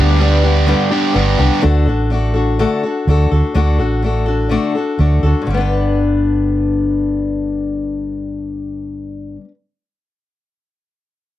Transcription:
Already playing: D2 G2 D3 G3 B3 D4 G4
0.18 G3 B3 D4 G4
0.43 G3 B3 D4 G4
0.67 G2 D3 G3 B3 D4 G4
0.90 G3 B3 D4 G4
1.14 G1 G2 D3 G3 B3 D4 G4
1.38 C2 G3 B3 D4 G4
1.61 D2 D3 A3 D4 F#4 A4
1.86 A1 D4 F#4 A4
2.10 A3 D4 F#4 A4
2.34 D4 F#4 A4
2.59 D3 A3 D4 F#4 A4
2.83 D4 F#4 A4
3.07 D2 A3 D4 F#4 A4
3.31 D2 D4 F#4 A4
3.54 D2 D3 A3 D4 F#4 A4
3.78 A1 D4 F#4 A4
4.02 A3 D4 F#4 A4
4.26 D4 F#4 A4
4.49 D3 A3 D4 F#4 A4
4.75 D4 F#4 A4
4.99 D2 A3 D4 F#4 A4
5.23 D2 D4 F#4 A4
5.42 G2
5.47 G1 D3 G3
5.54 B3 D4
5.60 B4

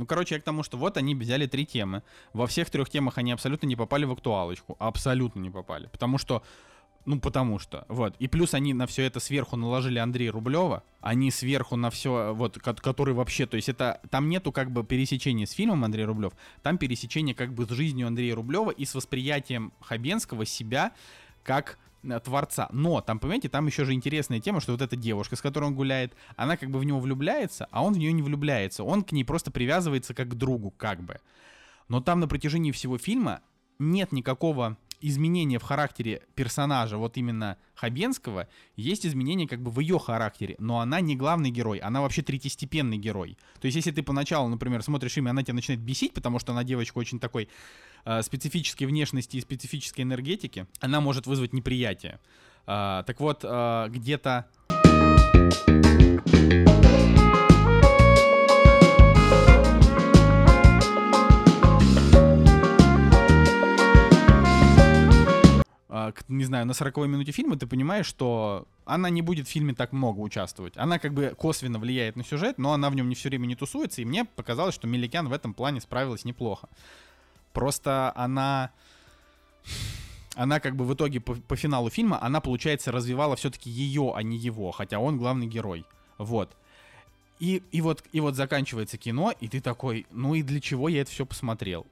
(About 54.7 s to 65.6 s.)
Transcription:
Already playing: D#5
54.84 D#2, muted hollow-body jazz guitar stroke, snare, closed hi-hat
55.01 A3 D#4 G#4
55.17 muted hollow-body jazz guitar stroke, kick, closed hi-hat
55.34 F2, muted hollow-body jazz guitar stroke, kick
55.51 muted hollow-body jazz guitar stroke, closed hi-hat
55.67 D#2
55.83 D#2 A3 D#4 G#4, closed hi-hat
56.00 F2, muted hollow-body jazz guitar stroke, kick, snare
56.17 muted hollow-body jazz guitar stroke
56.33 D#2, muted hollow-body jazz guitar stroke, snare
56.50 F2
56.66 G#1 A3 D#4 G#4, snare
56.83 A#1 G#3 A#3 C#4 F4 G#4 C5, kick, crash
56.99 closed hi-hat
57.16 G#4, muted hollow-body jazz guitar stroke, kick, closed hi-hat
57.33 C#4 G#4 C5, snare
57.49 G#1, muted hollow-body jazz guitar stroke, snare, closed hi-hat
57.66 A#4, muted hollow-body jazz guitar stroke
57.82 C#4 G#4 C5 C#5, kick, closed hi-hat
57.99 A#1, muted hollow-body jazz guitar stroke, closed hi-hat
58.16 muted hollow-body jazz guitar stroke, closed hi-hat
58.33 muted hollow-body jazz guitar stroke
58.47 C#4 G#4 C#5, closed hi-hat
58.51 C5
58.65 C#4 G#4 C5, kick, snare
58.81 C#4 G#4 C5, snare, closed hi-hat
58.99 G#1, kick
59.14 G1 G#4, muted hollow-body jazz guitar stroke, open hi-hat
59.32 G#1 C#4 G#4 C5, snare
59.47 A#1 C#4 F4 G#4 C5, kick, closed hi-hat
59.63 D#4, closed hi-hat
59.80 C#4, muted hollow-body jazz guitar stroke, kick, closed hi-hat
59.97 C#4 G#4 C5, snare
60.14 G#1, snare, closed hi-hat
60.30 muted hollow-body jazz guitar stroke
60.46 C#4 F4 G#4 C5, kick, closed hi-hat
60.64 A#1, muted hollow-body jazz guitar stroke, kick, closed hi-hat
60.80 G#4, muted hollow-body jazz guitar stroke, closed hi-hat
60.97 muted hollow-body jazz guitar stroke
61.13 C#4 G#4 C5, closed hi-hat
61.30 muted hollow-body jazz guitar stroke, kick, snare
61.47 muted hollow-body jazz guitar stroke, snare, closed hi-hat
61.63 G#1 C#4 G#4 C5, snare
61.80 C2, muted hollow-body jazz guitar stroke, open hi-hat
61.97 C#2, muted hollow-body jazz guitar stroke
62.13 D#2 G3 A#3 F4 G4 C#5, kick, closed hi-hat
62.46 G4, muted hollow-body jazz guitar stroke, kick, closed hi-hat
62.63 F4 G4 C#5, snare
62.79 C#2 F4, muted hollow-body jazz guitar stroke, snare, closed hi-hat
62.95 G4, muted hollow-body jazz guitar stroke
63.11 F4 G4 A#4 C#5, kick, closed hi-hat
63.28 D#2, closed hi-hat
63.46 muted hollow-body jazz guitar stroke, closed hi-hat
63.63 muted hollow-body jazz guitar stroke
63.78 F4 G4 A#4 C#5, closed hi-hat
63.95 F4 G4 C#5, kick, snare
64.11 D#4, muted hollow-body jazz guitar stroke, snare, closed hi-hat
64.28 C#2 F4 G4 C#5, kick
64.42 C2 F4, muted hollow-body jazz guitar stroke, open hi-hat
64.62 C#2, muted hollow-body jazz guitar stroke, snare
64.76 D#2 F4 G4 C#5, kick, closed hi-hat
64.94 closed hi-hat
65.09 A#4, muted hollow-body jazz guitar stroke, kick, closed hi-hat
65.25 F4 G4 C#5, snare
65.44 C#2, muted hollow-body jazz guitar stroke, snare, closed hi-hat
65.59 C#5

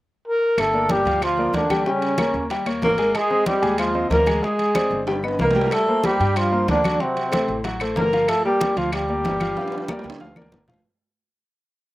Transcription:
0.28 A#4
0.57 G1 A3 A4, high bongo, high conga, high timbale, claves
0.73 A#3 A#4 D5, high conga
0.89 G3 G4, high bongo, high conga, high timbale, low timbale
1.05 D2 F3 F4 F5, high conga, high timbale
1.22 F3 F4, high bongo, high conga, high timbale, claves
1.37 A#3 A#4 D5, high conga
1.53 D#2 D3 D4, high bongo, low bongo, high conga, high timbale, low timbale
1.70 G3 G4 G5, high conga, high timbale, claves
1.86 C#3 G3 C#4 G4 G5, high bongo, high conga
2.02 high bongo, high conga, high timbale
2.18 A#3 A#4 C#5, high bongo, high conga, high timbale, low timbale, claves
2.34 D#2, high bongo, high conga
2.50 G3 G4 G5, high bongo, high conga, high timbale
2.66 A#3 A#4 C#5, high conga, high timbale, claves
2.82 G#1 A#3 A#4, high bongo, low bongo, high conga, low timbale
2.98 G#3 G#4 G#5, high bongo, high conga, high timbale
3.15 G#3 G#4, high bongo, high conga, high timbale, claves
3.31 C4 C5 D#5, high conga
3.46 G3 G4, high bongo, high conga, high timbale, low timbale
3.62 D#2 G#3 G#4 G#5, high conga, high timbale
3.78 F3 F4, high bongo, high conga, high timbale, claves
3.94 C4 C5 D#5, high conga
4.10 D2 A#3 A#4, high bongo, low bongo, high conga, high timbale, low timbale
4.26 G#3 G#4 G#5, high conga, high timbale, claves
4.42 G#3 G#4 G#5, high bongo, high conga
4.59 high bongo, high conga, high timbale
4.75 C4 C5 D5, high bongo, high conga, high timbale, low timbale, claves
4.90 G1, high bongo, high conga
5.07 G3 G4 G5, high bongo, high conga, high timbale
5.23 B3 B4 D#5, high conga, claves
5.28 high timbale
5.39 C2 A#3 A#4, high bongo, low bongo, high conga
5.51 low timbale
5.56 G3 G4 G5, high bongo, high conga
5.61 low timbale
5.71 A3 A4, high bongo, high conga, high timbale, claves
5.87 A#3 A#4 C5, high conga
6.04 G3 G4, high bongo, high conga, high timbale, low timbale
6.20 G2 G3 G4 G5, high conga, high timbale
6.36 F3 F4, high bongo, high conga, high timbale, claves
6.52 A#3 A#4 C5, high conga
6.68 D2 D3 D4, high bongo, low bongo, high conga, high timbale, low timbale
6.84 F#3 F#4 F#5, high conga, high timbale, claves
7.00 C3 F#3 C4 F#4 F#5, high bongo, high conga
7.16 high bongo, high conga, high timbale
7.32 A3 A4 C5, high bongo, high conga, high timbale, low timbale, claves
7.48 A1, high bongo, high conga
7.64 F#3 F#4 F#5, high bongo, high conga, high timbale
7.80 A3 A4 C5, high conga, high timbale, claves
7.96 G1 A#3 A#4, high bongo, low bongo, high conga, low timbale
8.13 F3 F4 F5, high bongo, high conga, high timbale
8.28 A3 A4, high bongo, high conga, high timbale, claves
8.45 G3 A#3 G4 A#4 D5, high conga
8.61 high bongo, high conga, high timbale, low timbale
8.77 D2 F3 F4 F5, high conga, high timbale
8.92 G3 G4, high bongo, high conga, high timbale, claves
9.09 A#3 A#4 D5, high conga
9.24 G1, high bongo, low bongo, high conga, high timbale, low timbale
9.40 F3 F4 F5, high conga, high timbale, claves
9.57 F3 F4 F5, high bongo, high conga, high timbale
9.68 high timbale
9.72 high bongo, high conga
9.78 high timbale
9.88 A#3 A#4 D5, high bongo, high conga, claves
9.99 low timbale
10.04 D2, high conga
10.10 high timbale
10.20 F3 F4 F5, low bongo, high conga, low timbale
10.36 A#3 A#4 D5, low bongo, high conga, claves
10.42 low timbale
10.52 G1, low bongo, high conga, low timbale
10.68 F3 F4 F5, low bongo, low conga
10.74 low timbale

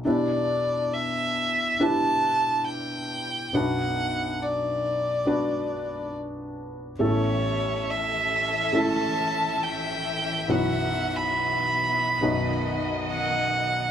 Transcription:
0.05 E2 B2 D4 E4 G4 B4 D5
0.93 E5
1.79 D4 E4 G4 B4 A5
2.67 G5
3.53 B1 F#2 B3 D4 F#4 B4 F#5
4.42 D5
5.26 B3 D4 F#4 B4
6.99 A1 E2 E3 A3 C#4 E4 A4 C#5 E5
7.90 E5
8.73 A3 C#4 E4 A4
8.77 A5
9.63 G5
10.48 B1 F#2 B3 E4 F#4 B4 F#5
11.16 B5
12.21 B1 F#2 D#3 B3 D#4 F#4 B4 D#5
13.11 F#5

